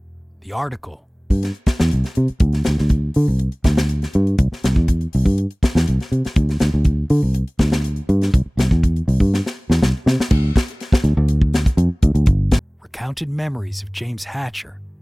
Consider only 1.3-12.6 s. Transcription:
1.30 G2, kick
1.43 snare, closed hi-hat
1.54 closed hi-hat
1.66 kick, snare, closed hi-hat
1.79 E2, snare, closed hi-hat
1.91 C2, closed hi-hat
2.04 snare, closed hi-hat
2.15 C3, closed hi-hat
2.28 muted fingered electric bass stroke, closed hi-hat
2.40 D2, kick, closed hi-hat
2.53 snare, closed hi-hat
2.64 D2, snare, closed hi-hat
2.78 D2, snare
2.89 kick, closed hi-hat
3.14 D3, open hi-hat
3.28 C2
3.39 closed hi-hat
3.52 closed hi-hat
3.64 D2, kick, snare, closed hi-hat
3.77 snare, closed hi-hat
3.89 closed hi-hat
4.02 snare, closed hi-hat
4.13 G2, closed hi-hat
4.27 closed hi-hat
4.38 C2, kick, closed hi-hat
4.52 muted fingered electric bass stroke, snare
4.64 C2, snare, closed hi-hat
4.76 E2, kick
4.88 kick, closed hi-hat
5.01 closed hi-hat
5.13 C2, open hi-hat
5.25 G2, kick
5.38 closed hi-hat
5.51 closed hi-hat
5.63 kick, snare, closed hi-hat
5.75 E2, snare, closed hi-hat
5.88 C2, closed hi-hat
6.00 snare, closed hi-hat
6.12 C3, closed hi-hat
6.25 muted fingered electric bass stroke, snare, closed hi-hat
6.36 D2, kick, closed hi-hat
6.49 snare, closed hi-hat
6.59 D2, snare, closed hi-hat
6.74 D2
6.85 kick, closed hi-hat
7.10 D3, open hi-hat
7.23 C2
7.34 closed hi-hat
7.48 closed hi-hat
7.59 D2, kick, snare, closed hi-hat
7.71 snare, closed hi-hat
7.84 closed hi-hat
7.96 closed hi-hat
8.09 G2, closed hi-hat
8.21 snare, closed hi-hat
8.34 C2, kick, closed hi-hat
8.46 muted fingered electric bass stroke
8.57 C2, snare, closed hi-hat
8.71 E2, kick
8.83 kick, closed hi-hat
8.96 closed hi-hat
9.08 C2, open hi-hat
9.20 G2, kick
9.34 snare
9.46 snare
9.70 E2, snare
9.82 C2, snare
10.06 C3, snare
10.20 muted fingered electric bass stroke, snare
10.31 D2, kick, crash
10.56 kick, snare, closed hi-hat
10.68 closed hi-hat
10.80 snare, closed hi-hat
10.92 kick, snare
11.04 D2, closed hi-hat
11.17 D2
11.28 closed hi-hat
11.41 kick
11.54 snare, closed hi-hat
11.66 kick, closed hi-hat
11.77 F2, closed hi-hat
12.02 D2, kick, closed hi-hat
12.15 D2, closed hi-hat
12.26 G1, kick, closed hi-hat
12.51 kick, snare, closed hi-hat

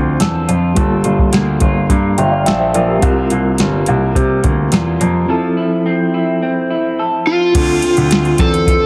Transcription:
Already playing: D2 D3 F3 C4 D4 F4 A4
0.20 E2 A4, snare, closed hi-hat
0.48 F2 F4, closed hi-hat
0.74 G1 G3 A#3 F4 A4, kick, closed hi-hat
0.79 A4
1.04 G1 F4, closed hi-hat
1.19 kick
1.32 D2 A#3, snare, closed hi-hat
1.60 G1 F4, kick, closed hi-hat
1.89 G2 A#3, kick, closed hi-hat
2.18 G1 F4 E5 G5, closed hi-hat
2.31 D5 F5
2.46 A#1 A4 E5 G5, snare, closed hi-hat
2.60 C5 E5
2.74 A#1 F4 A#4 D5, closed hi-hat
2.88 G4 A#4
2.99 C2 C3 G3 C4 F4, kick, closed hi-hat
3.04 F4 A#4
3.30 C2 A#3, closed hi-hat
3.58 G1 G3, snare, closed hi-hat
3.86 C2 A#3, closed hi-hat
4.15 C3 G3, kick, closed hi-hat
4.43 D2 A#3, kick, closed hi-hat
4.72 E2 F4, snare, closed hi-hat
5.00 F2 A#3, closed hi-hat
5.26 F3 C4 E4 A4
5.31 A4
5.57 E4
5.86 C4
6.14 E4
6.42 C4
6.70 E4
6.99 A4
7.27 F4
7.52 D2 D3 C4 D4 F4, kick, closed hi-hat, crash
7.57 A4
7.82 C4, closed hi-hat
7.97 D2, closed hi-hat
8.11 F4, snare, closed hi-hat
8.25 closed hi-hat
8.38 E2 C4 A4, kick, closed hi-hat
8.54 closed hi-hat
8.67 F4, kick, closed hi-hat

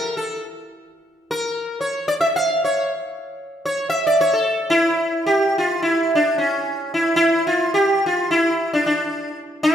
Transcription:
Already playing: A#4
0.17 A4
1.31 A#4
1.81 C#5
2.08 D5
2.21 E5
2.36 F5
2.64 C#5
3.65 C#5
3.90 E5
4.07 D5
4.21 C#5
4.33 A4
4.70 E4
5.26 G4
5.58 F4
5.82 E4
6.15 D4
6.38 C#4
6.94 E4
7.16 E4
7.47 F4
7.74 G4
8.06 F4
8.31 E4
8.73 D4
8.86 D4
9.63 E4

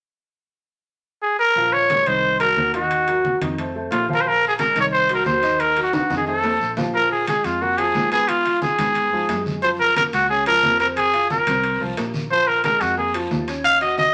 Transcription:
1.23 G#4
1.39 A#4
1.56 A#1 F3 F4 F5, high conga
1.73 C#5, high conga
1.90 G#3 G#4 A#4, high conga, high timbale, low timbale
2.06 C2 D#3 D#4 C5 D#5, high conga, high timbale
2.24 high conga
2.40 F#3 F#4 A#4, high conga, high timbale
2.57 D#2 F#3 F#4 A#4, high conga, low timbale
2.74 D#3 D#4 F#4 D#5, high timbale
2.91 high conga, high timbale
3.07 F#3 F#4 A#4, high conga, high timbale
3.25 high conga, low timbale
3.41 F2 D#3 D#4 D#5, high conga, high timbale
3.58 A3 A4 C5, high conga, high timbale
3.75 A3 A4 C5, high conga
3.91 A#1 F4, high conga, high timbale, low timbale
4.09 F3 F4 F5, high conga
4.15 A#4
4.21 C5
4.25 F3 F4 A#4 F5, high conga, long guiro
4.42 high conga
4.48 G#4
4.59 G#3 G#4 A#4, high conga, high timbale, low timbale, short guiro
4.76 C2 D#3 D#4 D#5, high conga, high timbale, short guiro
4.81 C#5
4.92 C5, high conga, long guiro
5.09 F#3 F#4 A#4, high conga, high timbale
5.14 A#4
5.26 D#2 F#3 A#4 C5, high conga, low timbale, short guiro
5.43 D#3 D#4 D#5, high timbale, short guiro
5.60 A#4, high conga, high timbale, long guiro
5.76 F#3 F#4 A#4, high conga, high timbale
5.83 F#4
5.93 F#4, high conga, high timbale, short guiro
6.10 F2 D#3 D#4 D#5, high conga, high timbale, short guiro
6.17 G#4
6.27 A3 A4 C5, high conga, long guiro
6.44 A3 A4 C5, high conga, low timbale
6.60 A#1, high conga, short guiro
6.77 F3 F4 F5, high conga, low timbale, short guiro
6.94 F3 F4 A#4, high conga, long guiro
7.11 G#4, high conga
7.27 G#3 G#4, high conga, high timbale, low timbale, short guiro
7.44 F2 F4, high conga, high timbale, short guiro
7.61 A#3 F#4 A#4, high conga, long guiro
7.78 F3 F4 G#4, high conga, high timbale
7.95 G#2, high conga, low timbale, short guiro
8.12 B3 G#4 B4, high conga, high timbale, short guiro
8.28 F4, high conga, high timbale, long guiro
8.45 F4 F5, high conga, high timbale
8.62 G#4, high conga, low timbale, short guiro
8.79 G#2 B3 B4, high conga, high timbale, short guiro
8.95 high conga, high timbale, long guiro
9.12 G#2 F3 F4, high conga
9.29 F#2 G#3 G#4, high conga, high timbale, low timbale, short guiro
9.46 high conga, short guiro
9.63 F3 F4 C5, high conga, long guiro
9.80 A#4, high conga
9.96 A#3 A#4, high conga, high timbale, low timbale, short guiro
10.13 C#2 F#4, high conga, high timbale, short guiro
10.29 C#4 G#4 C#5, high conga, long guiro
10.46 F3 F4 A#4, high conga, high timbale
10.63 F2, high conga, low timbale, short guiro
10.80 C4 A#4 C5, high timbale, short guiro
10.96 G#4, high conga, high timbale, long guiro
11.13 F4 F5, high conga, high timbale
11.30 A#4, high conga, low timbale, short guiro
11.47 C2 C4 C5, high conga, high timbale, short guiro
11.63 high conga, high timbale, long guiro
11.81 C2 F3 F4, high conga
11.97 A#1 A#3 A#4, high conga, high timbale, low timbale, short guiro
12.14 high conga, short guiro
12.31 F3 F4 C5, high conga, long guiro
12.48 A#4, high conga
12.64 G#3 G#4 A#4, high conga, high timbale, low timbale, short guiro
12.81 F2 F#4, high conga, high timbale, short guiro
12.97 A#3 G#4 A#4, high conga, long guiro
13.14 F3 F4, high conga, high timbale
13.31 D#2, high conga, low timbale, short guiro
13.48 C#4 C#5, high conga, high timbale, short guiro
13.64 F5, high conga, high timbale, long guiro
13.81 F#4 D#5 F#5, high conga, high timbale
13.98 D#5, high conga, low timbale, short guiro

